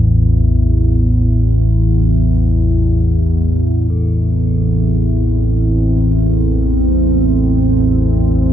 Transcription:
0.00 3.90 A1 medium
0.00 3.90 E2 medium
3.89 8.52 A1 medium
3.89 8.52 E2 medium
3.89 8.52 C4 medium
3.89 8.52 A4 medium
4.95 8.52 A4 medium
6.13 8.52 E5 medium

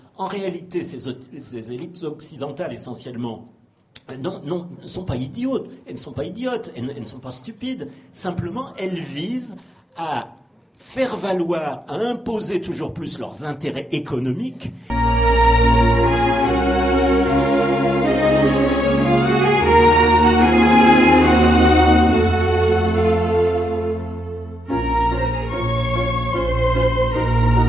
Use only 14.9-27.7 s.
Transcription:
14.90 16.42 A#1 medium
14.90 15.61 A#3 medium
14.90 15.61 C#4 medium
14.90 16.02 A#4 medium
14.90 16.02 A#5 loud
15.65 18.01 C#4 medium
15.65 16.46 F4 medium
16.06 16.46 G#4 loud
16.06 16.46 G#5 medium
16.06 16.47 G#5 medium
16.46 17.26 C2 medium
16.46 17.26 F#4 loud
16.46 18.05 A#4 medium
16.46 17.26 F#5 medium
17.25 19.59 C#2 medium
17.25 18.04 F4 medium
17.25 18.03 F5 medium
17.25 18.04 F5 medium
18.06 18.82 C4 medium
18.06 18.45 D#4 loud
18.06 18.82 G#4 medium
18.06 18.45 D#5 medium
18.45 19.04 C#4 loud
18.45 19.03 C#5 loud
18.45 19.05 C#5 medium
18.84 19.62 A#3 medium
18.84 19.62 G#4 medium
19.04 19.24 F4 loud
19.04 19.24 F5 loud
19.24 19.43 F#4 loud
19.24 19.43 F#5 loud
19.24 19.44 F#5 loud
19.45 19.64 G#4 loud
19.45 19.64 G#5 medium
19.45 19.65 G#5 medium
19.64 22.06 D#2 medium
19.64 20.41 A#3 medium
19.64 20.43 F#4 medium
19.64 20.22 A#4 loud
19.64 20.22 A#5 loud
19.64 20.24 A#5 loud
20.24 20.43 F#4 loud
20.24 20.43 F#5 loud
20.24 20.44 F#5 medium
20.43 22.10 C4 medium
20.43 21.25 F4 medium
20.43 21.25 G#4 loud
20.43 21.25 G#5 loud
21.25 22.10 D#4 medium
21.25 22.09 F#4 loud
21.25 22.10 F#5 loud
21.25 22.09 F#5 loud
22.10 24.48 F2 medium
22.10 24.48 A3 medium
22.10 22.96 F#4 medium
22.10 24.48 A4 medium
22.10 22.96 F#5 medium
22.10 22.97 F#5 medium
22.98 23.83 F4 medium
22.98 23.83 F5 medium
22.98 23.84 F5 medium
24.68 25.42 A#1 medium
24.68 24.77 C#4 medium
24.68 24.77 F4 medium
24.68 25.12 A#4 medium
24.68 25.48 A#5 medium
25.11 25.19 C#4 medium
25.11 25.19 F4 medium
25.15 25.24 C5 medium
25.25 25.34 A#4 medium
25.33 25.42 G#4 medium
25.43 25.52 A#4 medium
25.52 26.25 A#1 medium
25.52 25.61 C#4 soft
25.52 25.61 F4 soft
25.52 26.34 C#5 medium
25.52 26.34 C#6 medium
25.95 26.03 C#4 soft
25.95 26.03 F4 medium
26.33 27.05 A#1 medium
26.33 26.43 C#4 medium
26.33 26.43 F4 medium
26.33 27.14 C5 medium
26.33 27.14 C6 medium
26.33 27.13 C6 medium
26.75 26.83 C#4 medium
26.75 26.84 F4 medium
27.14 27.68 A#1 medium
27.14 27.23 D#4 medium
27.14 27.24 F#4 medium
27.14 27.68 A#4 medium
27.14 27.68 A#5 medium
27.55 27.63 D#4 medium
27.55 27.63 F#4 medium

